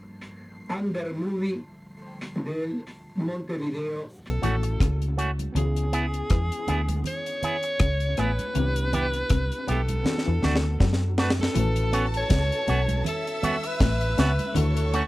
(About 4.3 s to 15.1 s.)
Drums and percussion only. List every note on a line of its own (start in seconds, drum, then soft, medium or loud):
4.43 closed hi-hat medium
4.43 low conga medium
4.63 closed hi-hat soft
4.80 kick loud
4.80 cross-stick loud
4.80 closed hi-hat medium
4.80 high conga soft
5.02 closed hi-hat soft
5.19 closed hi-hat medium
5.39 closed hi-hat soft
5.39 high conga soft
5.56 closed hi-hat medium
5.56 low conga medium
5.76 closed hi-hat medium
5.93 closed hi-hat medium
6.14 closed hi-hat soft
6.30 kick loud
6.30 cross-stick loud
6.30 closed hi-hat medium
6.30 high conga soft
6.52 closed hi-hat medium
6.67 closed hi-hat medium
6.67 high conga soft
6.89 closed hi-hat medium
6.89 high conga medium
7.04 closed hi-hat medium
7.04 low conga medium
7.26 closed hi-hat soft
7.43 closed hi-hat medium
7.43 low conga medium
7.63 closed hi-hat soft
7.79 kick loud
7.79 cross-stick loud
7.79 closed hi-hat medium
7.79 high conga soft
8.00 closed hi-hat soft
8.17 cross-stick medium
8.17 closed hi-hat medium
8.39 closed hi-hat soft
8.39 high conga soft
8.55 closed hi-hat medium
8.55 low conga medium
8.76 closed hi-hat medium
8.93 closed hi-hat medium
8.93 low conga medium
9.13 closed hi-hat soft
9.30 kick loud
9.30 cross-stick loud
9.30 closed hi-hat medium
9.30 high conga soft
9.52 closed hi-hat soft
9.68 closed hi-hat medium
9.68 high conga soft
9.88 closed hi-hat medium
9.88 high conga medium
10.04 snare medium
10.04 low conga medium
10.18 snare soft
10.43 snare medium
10.43 low conga medium
10.56 snare medium
10.80 kick loud
10.80 snare medium
10.80 high conga soft
10.93 snare medium
11.18 snare medium
11.30 snare medium
11.40 snare medium
11.40 high conga soft
11.55 closed hi-hat medium
11.55 low conga medium
11.76 closed hi-hat medium
11.93 closed hi-hat medium
12.14 closed hi-hat soft
12.30 kick loud
12.30 snare loud
12.30 closed hi-hat loud
12.30 high conga soft
12.52 closed hi-hat medium
12.67 closed hi-hat medium
12.67 high conga soft
12.88 closed hi-hat medium
12.88 high conga medium
13.05 closed hi-hat medium
13.05 low conga medium
13.27 closed hi-hat soft
13.43 closed hi-hat medium
13.43 high conga medium
13.43 low conga medium
13.63 closed hi-hat soft
13.80 kick loud
13.80 snare loud
13.80 closed hi-hat loud
13.80 high conga medium
14.01 closed hi-hat soft
14.18 snare medium
14.18 closed hi-hat medium
14.39 closed hi-hat soft
14.39 high conga soft
14.55 closed hi-hat medium
14.55 low conga medium
14.77 closed hi-hat medium
14.94 closed hi-hat medium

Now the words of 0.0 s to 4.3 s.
Under Movie del Montevideo